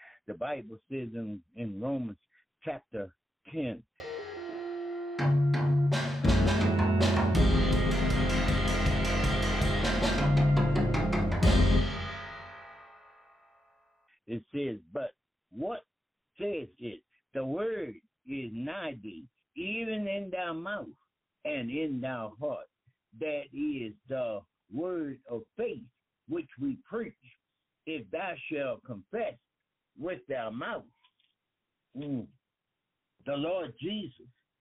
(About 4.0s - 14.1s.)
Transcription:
4.04 tonewheel organ A#4
4.19 tonewheel organ G#4
4.37 tonewheel organ F4
4.49 tonewheel organ E4
4.53 tonewheel organ F4
5.19 high tom
5.54 high tom
5.92 snare
6.24 clean electric guitar F#2 E3 A#3 C#4, upright bass F#2, tonewheel organ G#3 A#3 E4, grand piano E4 G#4 A#4 C#5, horn section E5 F#5 A#5, kick, snare
6.28 tonewheel organ G#4
6.46 snare
6.61 grand piano E4 G#4 A#4 C#5, tonewheel organ F#4, mid tom
6.79 floor tom
6.98 grand piano E4 G#4 A#4 C#5, snare
7.16 floor tom
7.33 upright bass F1, clean electric guitar F2 D#3, tonewheel organ G#3 D#4 F4 C5, grand piano D#4 G4 G#4, horn section D#5 F5, kick, crash
7.38 clean electric guitar G#3 C4, grand piano C5
7.72 kick, crash
7.91 crash
8.10 kick, crash
8.29 crash
8.48 kick, crash
8.67 crash
8.86 kick, crash
9.04 crash
9.24 kick, crash
9.42 crash
9.61 kick, crash
9.83 snare
10.02 snare
10.18 high tom
10.37 high tom
10.57 mid tom
10.76 mid tom
10.94 mid tom
11.13 mid tom
11.32 floor tom
11.41 upright bass F1, clean electric guitar F2 D#3, tonewheel organ G#3 D#4 F4 C5, grand piano D#4 G4 G#4 C5, horn section G#4 D#5 F5, kick, crash
11.45 clean electric guitar G#3 C4, snare

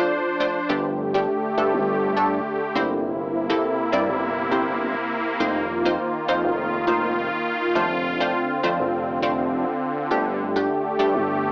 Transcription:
Already playing: synth stab F2 A3 D4 F4 C5, analog synth pad F3 D4 C5
0.40 synth stab F2 A3 D4 F4 C5
0.69 analog synth bass G1, analog synth pad D3 A3 G4, synth stab A3 D4 G4
1.14 synth stab A3 D4 G4
1.57 analog synth bass G2, synth stab A3 D4 A4
1.73 analog synth bass G1
2.16 synth stab A3 D4 A4
2.75 analog synth bass G1, analog synth pad C3 A#3 E4, synth stab A#3 C4 E4 G4 C5
3.50 synth stab A#3 C4 E4 G4 A4
3.92 analog synth bass G2, synth stab A#3 C4 E4 G4 D5
4.09 analog synth bass G1
4.51 synth stab A#3 C4 E4 G4 C5
5.40 analog synth bass F1, analog synth pad D#3 F4, synth stab A#3 C4 D#4 F4 C5
5.85 synth stab A#3 C4 D#4 F4 C5
6.28 analog synth bass F2, synth stab A#3 C4 D#4 F4 C5
6.44 analog synth bass F1
6.87 synth stab A#3 C4 D#4 F4 C5
7.75 analog synth bass F1, analog synth pad D3 C4, synth stab A3 C4 D4 F4 C5
8.20 synth stab A3 C4 D4 F4 C5
8.63 analog synth bass F2, synth stab A3 C4 D4 F4 C5
8.79 analog synth bass F1
9.22 synth stab A3 C4 D4 F4 C5
10.11 analog synth bass G1, synth stab A3 D4 G4, analog synth pad A3 G4
10.56 synth stab A3 D4 G4
10.99 analog synth bass G2, synth stab A3 D4 G4
11.15 analog synth bass G1

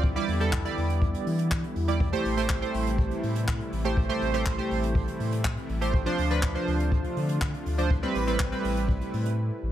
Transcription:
Already playing: sub bass D2, supersaw synth D3
0.04 supersaw synth E3 G3 B3 E4, kick
0.16 synth keys G3 E4 D5, closed hi-hat
0.28 sub bass E2, open hi-hat
0.40 synth keys G3 E4 A4, closed hi-hat
0.53 kick, clap
0.65 synth keys G3 E4 D5, closed hi-hat
0.77 sub bass E2, open hi-hat
0.90 closed hi-hat
1.02 kick
1.14 closed hi-hat
1.27 sub bass E3, open hi-hat
1.39 closed hi-hat
1.51 kick, clap
1.64 closed hi-hat
1.76 sub bass E2, open hi-hat
1.88 synth keys G3 E4 D5, closed hi-hat
2.00 supersaw synth C3 A3, kick
2.12 synth keys A3 G4 C5, closed hi-hat
2.25 sub bass A1, open hi-hat
2.37 synth keys A3 G4 C5, closed hi-hat
2.49 kick, clap
2.62 synth keys A3 G4 C5, closed hi-hat
2.74 sub bass A1, open hi-hat
2.87 closed hi-hat
2.98 kick
3.11 closed hi-hat
3.23 sub bass A2, open hi-hat
3.36 closed hi-hat
3.48 kick, clap
3.60 closed hi-hat
3.72 sub bass A1, open hi-hat
3.85 synth keys A3 G4 C5, closed hi-hat
3.97 kick
4.09 synth keys A3 G4 C5, closed hi-hat
4.21 sub bass A1, open hi-hat
4.34 synth keys A3 G4 C5, closed hi-hat
4.46 kick, clap
4.58 synth keys A3 G4 C5, closed hi-hat
4.71 sub bass A1, open hi-hat
4.83 closed hi-hat
4.95 kick
5.08 closed hi-hat
5.20 sub bass A2, open hi-hat
5.32 closed hi-hat
5.45 kick, clap
5.57 closed hi-hat
5.69 sub bass A1, open hi-hat
5.81 synth keys A3 G4 C5, closed hi-hat
5.94 supersaw synth F3 A3 D4 F4, kick
6.06 synth keys F3 D4 C5, closed hi-hat
6.18 sub bass D2, open hi-hat
6.30 synth keys F3 D4 B4, closed hi-hat
6.43 kick, clap
6.55 synth keys F3 D4 C5, closed hi-hat
6.68 sub bass D2, open hi-hat
6.80 closed hi-hat
6.92 kick
7.04 closed hi-hat
7.17 sub bass D3, open hi-hat
7.29 closed hi-hat
7.41 kick, clap
7.54 closed hi-hat
7.66 sub bass D2, open hi-hat
7.78 synth keys F3 D4 C5, closed hi-hat
7.90 supersaw synth G3 A3 E4 B4, kick
8.03 synth keys G3 C4 B4, closed hi-hat
8.15 sub bass A1, open hi-hat
8.27 synth keys G3 C4 B4, closed hi-hat
8.40 kick, clap
8.52 synth keys G3 C4 B4, closed hi-hat
8.64 sub bass A1, open hi-hat
8.77 closed hi-hat
8.89 kick
9.01 closed hi-hat
9.13 sub bass A2, open hi-hat
9.26 closed hi-hat
9.63 sub bass A1

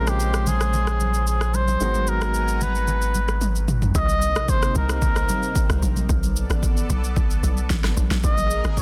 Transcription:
Already playing: analog synth bass A#1, grand piano C#3 G#3 A#3 C4 F4, analog synth pad G#3 C5 C6
0.07 muted trumpet G4, cross-stick, shaker
0.20 shaker
0.34 cross-stick, shaker
0.47 muted trumpet G#4, high conga, low conga, shaker
0.61 cross-stick, shaker
0.73 low conga, shaker
0.87 cross-stick, shaker
1.00 high conga, shaker
1.14 shaker
1.27 muted trumpet G#4, shaker
1.41 cross-stick, shaker
1.54 muted trumpet C5, high conga, shaker
1.68 high conga, shaker
1.80 analog synth bass G#1, grand piano D#3 F#3 G#3 B3 F#4, analog synth pad F#5 G#5 A#5, shaker
1.94 high conga, shaker
2.07 muted trumpet A#4, shaker
2.21 cross-stick, shaker
2.34 shaker
2.48 shaker
2.61 muted trumpet B4, high conga, low conga, shaker
2.75 shaker
2.88 low conga, shaker
3.02 shaker
3.15 high conga, shaker
3.28 cross-stick, shaker
3.41 high tom, shaker
3.56 shaker
3.68 mid tom, high conga, shaker
3.82 floor tom, high conga, shaker
3.95 log drum bass C2, analog synth pad C3 A#3 C4 D#4, muted trumpet D#5, kick, shaker
4.09 high conga, shaker
4.22 shaker
4.35 log drum bass A#1, cross-stick, shaker
4.48 muted trumpet C5, kick, shaker
4.62 cross-stick, shaker
4.75 log drum bass C2, muted trumpet A#4, high conga, low conga, shaker
4.89 muted trumpet A#4, cross-stick, shaker
5.02 kick, low conga, shaker
5.16 cross-stick, shaker
5.29 high conga, shaker
5.43 shaker
5.56 kick, shaker
5.70 log drum bass C2, cross-stick, shaker
5.82 log drum bass A#1, high conga, shaker
5.97 high conga, shaker
6.09 log drum bass B1, analog synth pad B3 A4 D5, kick, shaker
6.23 high conga, shaker
6.36 shaker
6.50 log drum bass A1, cross-stick, shaker
6.63 kick, shaker
6.77 shaker
6.90 log drum bass B1, high conga, low conga, shaker
7.04 shaker
7.16 kick, low conga, shaker
7.31 shaker
7.43 log drum bass B1, high conga, shaker
7.57 shaker
7.70 log drum bass A1, kick, snare, shaker
7.84 cross-stick, snare, shaker
7.97 log drum bass A#1, analog synth pad A#3 G#4 A#4, high conga, shaker
8.11 log drum bass A#1, snare, high conga, shaker
8.24 log drum bass A#1, muted trumpet D#5, kick, shaker
8.37 high conga, shaker
8.51 shaker
8.64 log drum bass G#1, cross-stick, shaker
8.71 muted trumpet D#5
8.77 muted trumpet C#5, kick, shaker

